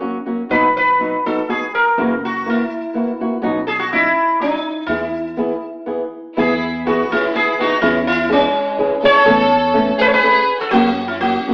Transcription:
Already playing: sitar F#4
0.00 nylon-string guitar F#3 A#3 C#4 F#4
0.26 nylon-string guitar F#3 A#3 C#4 F#4
0.49 upright bass B1, nylon-string guitar B2 F#3 B3 D#4 F#4, sitar B4
0.77 sitar B4
0.99 nylon-string guitar F#3 B3 D#4 F#4
1.25 nylon-string guitar F#3 B3 D#4 F#4, sitar A4
1.48 nylon-string guitar F#3 B3 D#4 F#4, sitar G#4
1.75 sitar A#4
1.97 upright bass F#1, nylon-string guitar F#2 C#3 E3 A#3 E4 F#4
2.25 sitar F#4
2.46 nylon-string guitar E3 A#3 E4 F#4
2.50 sitar E4
2.94 nylon-string guitar E3 A#3 E4 F#4
3.20 nylon-string guitar E3 A#3 E4 F#4
3.42 upright bass B1, nylon-string guitar B2 F#3 C#4 D#4 F#4
3.67 sitar G#4 A4
3.79 sitar F#4
3.93 nylon-string guitar F#3 C#4 D#4 F#4, sitar E4
4.40 nylon-string guitar F#3 C#4 D#4 F#4, sitar D#4
4.87 upright bass E2, nylon-string guitar E3 B3 E4 G#4, sitar E4
5.37 nylon-string guitar E3 B3 E4 G#4
5.86 nylon-string guitar E3 B3 E4 G#4
6.37 upright bass E2, nylon-string guitar E3 B3 E4 G#4, violin section E4, sitar G#4
6.86 nylon-string guitar E3 B3 E4 G#4, violin section B3, sitar F#4
7.11 nylon-string guitar E3 B3 E4 G#4, violin section C#4, sitar E4
7.34 nylon-string guitar E3 B3 E4 G#4, violin section E4, sitar G#4
7.59 nylon-string guitar E3 B3 E4 G#4, violin section D#4, sitar F#4
7.81 upright bass E2, nylon-string guitar E3 C#4 E4 G#4, violin section C#4, sitar E4
8.07 violin section C#4, sitar E4
8.29 nylon-string guitar E3 C#4 E4 G#4, violin section G#3, sitar C#4
8.78 nylon-string guitar E3 C#4 E4 G#4
9.02 nylon-string guitar E3 C#4 E4 G#4, violin section A4, sitar C#5
9.25 upright bass E2, nylon-string guitar E3 A3 C#4 A4
9.73 nylon-string guitar E3 A3 C#4 A4
9.97 nylon-string guitar E3 A3 C#4 A4, violin section G#4, sitar B4
10.04 violin section A4, sitar C#5
10.12 violin section G#4, sitar B4
10.21 nylon-string guitar E3 A3 C#4 A4
10.60 violin section F#4, sitar A4
10.71 upright bass F#2, nylon-string guitar F#2 C#3 F#3 A#3 C#4 F#4, violin section C#4, sitar F#4
11.08 violin section C#4, sitar E4
11.20 nylon-string guitar F#3 A#3 C#4 F#4, violin section C#4, sitar F#4
11.47 nylon-string guitar F#3 A#3 C#4 F#4

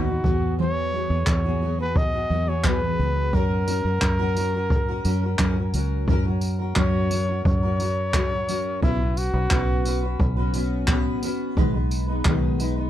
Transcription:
Already playing: fingered electric bass D#2, trumpet F#4
0.07 steel-string acoustic guitar F#3 B3 D#4 B4
0.24 fingered electric bass E2, steel-string acoustic guitar F#3 B3 F#4 G#4, kick
0.59 steel-string acoustic guitar E3 F#3 B3 F#4 G#4, trumpet C#5
0.93 steel-string acoustic guitar F#3 B3 F#4 G#4
1.10 fingered electric bass E2, steel-string acoustic guitar B3 F#4 G#4
1.27 fingered electric bass E2, trumpet C#5, kick, clap
1.45 steel-string acoustic guitar E3 F#3 B3 F#4 G#4
1.61 steel-string acoustic guitar F#3 B3 F#4 G#4
1.79 steel-string acoustic guitar B3 F#4 G#4, trumpet B4
1.96 trumpet D#5, kick
2.12 steel-string acoustic guitar B3 F#4 G#4
2.29 fingered electric bass E2, steel-string acoustic guitar F#3 B3 F#4 G#4
2.46 steel-string acoustic guitar B3 F#4 G#4, trumpet C#5
2.64 steel-string acoustic guitar E3 F#3 B3 F#4 G#4, trumpet B4, kick, clap
2.81 steel-string acoustic guitar B3 F#4 G#4
2.98 fingered electric bass C#2, steel-string acoustic guitar F#3 B3 F#4 G#4
3.33 fingered electric bass F#2, steel-string acoustic guitar F#3 C#4 F#4 A#4, trumpet A#4, kick
3.67 steel-string acoustic guitar F#3 C#4 F#4 A#4, tambourine
3.84 fingered electric bass F#2, steel-string acoustic guitar C#4 F#4 A#4
4.02 fingered electric bass F#2, kick, clap
4.19 steel-string acoustic guitar F#3 C#4 F#4 A#4
4.37 steel-string acoustic guitar F#3 C#4 F#4 A#4, tambourine
4.54 steel-string acoustic guitar C#4 F#4 A#4
4.70 kick
4.88 steel-string acoustic guitar C#4 F#4 A#4
5.05 fingered electric bass F#2, steel-string acoustic guitar F#3 C#4 F#4 A#4, tambourine
5.23 steel-string acoustic guitar C#4 F#4 A#4
5.39 fingered electric bass F#2, steel-string acoustic guitar F#3 C#4 F#4 A#4, kick, clap
5.57 steel-string acoustic guitar C#4 F#4 A#4
5.74 fingered electric bass C#2, steel-string acoustic guitar F#3 C#4 F#4 A#4, tambourine
6.08 fingered electric bass F#2, steel-string acoustic guitar F#3 C#4 F#4 A#4, kick
6.25 steel-string acoustic guitar C#4 F#4 A#4
6.41 tambourine
6.59 steel-string acoustic guitar C#4 F#4 A#4
6.76 fingered electric bass F#2, steel-string acoustic guitar F#3 C#4 F#4 A#4, trumpet C#5, kick, clap
7.11 steel-string acoustic guitar F#3 C#4 F#4 A#4, tambourine
7.28 steel-string acoustic guitar C#4 F#4 A#4
7.45 fingered electric bass F#2, trumpet C#5, kick
7.63 steel-string acoustic guitar C#4 F#4 A#4
7.79 steel-string acoustic guitar F#3 C#4 F#4 A#4, tambourine
8.14 steel-string acoustic guitar F#3 C#4 F#4 A#4, kick, clap
8.31 steel-string acoustic guitar C#4 F#4 A#4
8.48 steel-string acoustic guitar F#3 C#4 F#4 A#4, tambourine
8.82 fingered electric bass B1, steel-string acoustic guitar B3 C#4 F#4 B4, trumpet E4, kick
8.99 steel-string acoustic guitar C#4 F#4 B4
9.17 trumpet F#4, tambourine
9.33 fingered electric bass B1, steel-string acoustic guitar C#4 F#4 B4
9.51 fingered electric bass B1, steel-string acoustic guitar B3 C#4 F#4 B4, kick, clap
9.86 steel-string acoustic guitar B3 C#4 F#4 B4, tambourine
10.02 steel-string acoustic guitar C#4 F#4 B4
10.20 fingered electric bass B1, kick
10.37 steel-string acoustic guitar C#4 F#4 B4
10.54 steel-string acoustic guitar B3 C#4 F#4 B4, tambourine
10.88 steel-string acoustic guitar B3 C#4 F#4 B4, kick, clap
11.22 steel-string acoustic guitar B3 C#4 F#4 B4, tambourine
11.57 fingered electric bass B1, steel-string acoustic guitar B2 D#3 G#3 B3 D#4 B4, kick
11.74 steel-string acoustic guitar G#3 B3 D#4 B4
11.91 tambourine
12.07 steel-string acoustic guitar G#3 B3 D#4 B4
12.25 fingered electric bass B1, steel-string acoustic guitar B2 D#3 G#3 B3 D#4 B4, kick, clap
12.59 steel-string acoustic guitar G#3 B3 D#4 B4, tambourine
12.76 steel-string acoustic guitar G#3 B3 D#4 B4

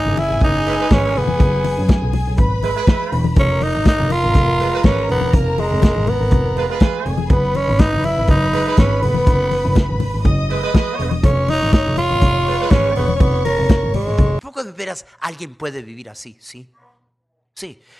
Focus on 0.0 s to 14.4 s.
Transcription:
Already playing: tenor saxophone D#4, violin section G#4 G#5
0.06 double bass F#1
0.17 tenor saxophone E4, open hi-hat, muted conga
0.30 double bass G#1
0.40 double bass F#1, tenor saxophone D#4, kick, closed hi-hat
0.66 horn section G#3 E4 B4, open hi-hat
0.79 horn section G#3 E4 B4
0.90 double bass G#1, horn section G#3 E4 B4, tenor saxophone C#4, kick, snare, closed hi-hat, high conga
1.15 double bass F1, tenor saxophone B3, open hi-hat
1.28 high conga
1.40 double bass F#1, kick, closed hi-hat, muted conga
1.64 open hi-hat, muted conga
1.78 double bass F#2
1.89 kick, snare, closed hi-hat, high conga
2.02 double bass B1
2.13 open hi-hat, muted conga, low conga
2.27 double bass B1
2.37 double bass G#1, violin section B4 B5, kick, closed hi-hat, low conga
2.63 horn section G#3 E4 B4, open hi-hat, muted conga
2.76 horn section G#3 E4 B4
2.87 horn section G#3 E4 B4, kick, snare, closed hi-hat, high conga
3.12 double bass E1, open hi-hat
3.24 high conga
3.36 double bass F1, tenor saxophone C#4, violin section A#4 A#5, kick, closed hi-hat, muted conga
3.61 tenor saxophone D#4, open hi-hat, muted conga
3.75 double bass G#1
3.85 tenor saxophone D#4, kick, snare, closed hi-hat, high conga
3.99 double bass F1
4.10 tenor saxophone F4, open hi-hat, muted conga
4.23 double bass G#1
4.34 double bass F1, kick, closed hi-hat
4.60 horn section G#3 F4 B4, open hi-hat
4.73 horn section G#3 F4 B4
4.83 double bass G#1, horn section G#3 F4 B4, tenor saxophone C#4, kick, snare, closed hi-hat, high conga
5.09 double bass E1, tenor saxophone B3, open hi-hat
5.21 high conga
5.33 double bass F1, tenor saxophone A#3, kick, closed hi-hat, muted conga
5.58 tenor saxophone G#3, open hi-hat, muted conga
5.71 double bass F1
5.82 kick, snare, closed hi-hat, high conga
5.96 double bass G#1
6.07 tenor saxophone B3, open hi-hat, muted conga, low conga
6.20 double bass G#1
6.31 double bass F1, kick, closed hi-hat, low conga
6.56 horn section G#3 F4 B4, open hi-hat, muted conga
6.69 horn section G#3 F4 B4
6.80 horn section G#3 F4 B4, violin section G#4 G#5, kick, snare, closed hi-hat, high conga
7.06 double bass F1, open hi-hat
7.18 high conga
7.29 double bass F#1, tenor saxophone B3, violin section B4 B5, kick, closed hi-hat, muted conga
7.54 tenor saxophone C#4, open hi-hat, muted conga
7.68 double bass G#1
7.79 tenor saxophone D#4, kick, snare, closed hi-hat, high conga
7.93 double bass F#1
8.03 tenor saxophone E4, open hi-hat, muted conga
8.17 double bass G#1
8.27 double bass F#1, tenor saxophone D#4, kick, closed hi-hat
8.53 horn section G#3 E4 B4, open hi-hat, muted conga
8.67 horn section G#3 E4 B4
8.77 double bass G#1, horn section G#3 E4 B4, tenor saxophone C#4, kick, snare, closed hi-hat, high conga
9.02 double bass F1, tenor saxophone B3, open hi-hat
9.14 high conga
9.26 double bass F#1, kick, closed hi-hat, muted conga
9.51 open hi-hat, muted conga
9.65 double bass F#1
9.75 kick, snare, closed hi-hat, high conga
9.89 double bass G#1
10.00 open hi-hat, muted conga, low conga
10.14 double bass G#1
10.25 double bass F#1, violin section D#5 D#6, kick, closed hi-hat, low conga
10.50 horn section G#3 E4 B4, open hi-hat
10.63 horn section G#3 E4 B4
10.74 horn section G#3 E4 B4, kick, snare, closed hi-hat, high conga
10.99 double bass E1, open hi-hat
11.11 high conga
11.24 double bass F1, tenor saxophone C#4, violin section C#5 C#6, kick, closed hi-hat, muted conga
11.48 tenor saxophone D#4, open hi-hat, muted conga
11.62 double bass G#1
11.72 tenor saxophone D#4, kick, snare, closed hi-hat, high conga
11.87 double bass F1
11.97 tenor saxophone F4, open hi-hat, muted conga
12.10 double bass G#1
12.21 double bass F1, kick, closed hi-hat
12.47 horn section G#3 F4 B4, open hi-hat
12.60 horn section G#3 F4 B4
12.70 double bass G#1, horn section G#3 F4 B4, tenor saxophone C#4, kick, snare, closed hi-hat, high conga
12.95 double bass E1, tenor saxophone B3, open hi-hat
13.08 high conga
13.16 tenor saxophone C#4
13.20 double bass F1, tenor saxophone B3, kick, closed hi-hat, muted conga
13.45 tenor saxophone A#3, open hi-hat, muted conga
13.58 double bass F1
13.69 kick, snare, closed hi-hat, high conga
13.83 double bass G#1
13.94 tenor saxophone G#3, open hi-hat, muted conga, low conga
14.07 double bass G#1
14.17 double bass F1, kick, closed hi-hat, low conga

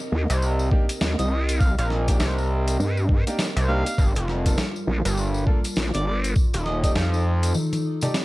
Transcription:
Already playing: analog synth pad C4 A#4 D#5
0.00 tambourine
0.12 wobble bass D#2
0.30 analog synth bass C2, closed hi-hat, tambourine
0.42 tambourine
0.59 tambourine
0.71 grand piano A#3 D4 D#4 G4, kick
0.89 closed hi-hat, tambourine
1.01 wobble bass D#2, snare, tambourine
1.19 wobble bass C2, harmonica D#5, closed hi-hat, tambourine
1.30 harmonica D#5
1.49 closed hi-hat, tambourine
1.60 harmonica F5, kick, tambourine
1.78 analog synth bass A#1, harmonica F5, closed hi-hat, tambourine
1.90 snare
2.08 grand piano A#3 D4 D#4 G4, kick, closed hi-hat, tambourine
2.19 analog synth bass C2, snare, tambourine
2.38 tambourine
2.68 closed hi-hat, tambourine
2.80 wobble bass G2, tambourine
2.97 tambourine
3.09 kick
3.27 grand piano A#3 D4 D#4 G4, closed hi-hat, tambourine
3.39 snare, tambourine
3.57 analog synth bass C2, closed hi-hat, tambourine
3.69 grand piano A#3 D4 D#4 G4, harmonica F5
3.86 closed hi-hat, tambourine
3.98 analog synth bass G1, analog synth pad G3 F4, kick, tambourine
4.15 analog synth bass F1, closed hi-hat, tambourine
4.28 snare
4.46 grand piano A#3 D4 F4 A4, kick, closed hi-hat, tambourine
4.58 snare, tambourine
4.76 tambourine
4.87 wobble bass A#1
5.05 analog synth bass G1, closed hi-hat, tambourine
5.17 tambourine
5.34 tambourine
5.47 grand piano A#3 D4 F4 A4, kick
5.64 closed hi-hat, tambourine
5.76 wobble bass A#1, snare, tambourine
5.94 wobble bass G1, harmonica D5, closed hi-hat, tambourine
6.07 harmonica D5
6.24 closed hi-hat, tambourine
6.36 analog synth pad D#4 A4, kick, tambourine
6.54 analog synth bass D#1, closed hi-hat, tambourine
6.66 harmonica D#5, snare
6.84 grand piano D#4 G4 A4 D5, harmonica D#5, kick, closed hi-hat, tambourine
6.96 analog synth bass F2, snare, tambourine
7.14 tambourine
7.43 closed hi-hat, tambourine
7.54 high tom, tambourine
7.73 closed hi-hat, high tom, tambourine
8.01 grand piano D#4 G4 A4 D5, closed hi-hat, mid tom, tambourine
8.14 snare, mid tom, tambourine

